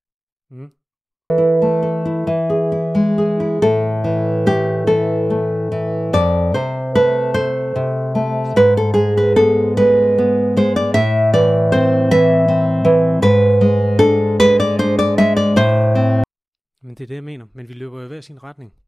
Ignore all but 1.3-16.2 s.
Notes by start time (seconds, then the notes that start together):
Already playing: E3 A4 B4
1.38 E4
1.62 A3
1.83 A4
2.05 E4
2.27 E3
2.50 G#4
2.72 E4
2.95 G#3
3.18 G#4
3.40 E4
3.62 A2 A4
4.04 E3
4.46 A3 G4
4.87 E3 A4
5.30 A3
5.72 E3
6.13 F2 D5
6.54 C3 C5
6.95 A3 B4
7.34 A4 C5
7.76 C3
8.15 A3
8.56 G#2 B4
8.77 A4
8.94 G#3 G#4
9.17 B4
9.36 B3 A4
9.77 G#3 B4
10.18 B3
10.57 G#3 C5
10.76 D5
10.94 A2 E5
11.33 E3 D5
11.72 C4 C5
12.11 E3 E5
12.48 C4
12.85 E3
13.22 G#2 B4
13.61 G#3
13.99 D4 A4
14.40 G#3 B4
14.60 D5
14.79 D4 C5
14.99 D5
15.18 G#3 E5
15.36 D5
15.56 A2 C5
15.95 C4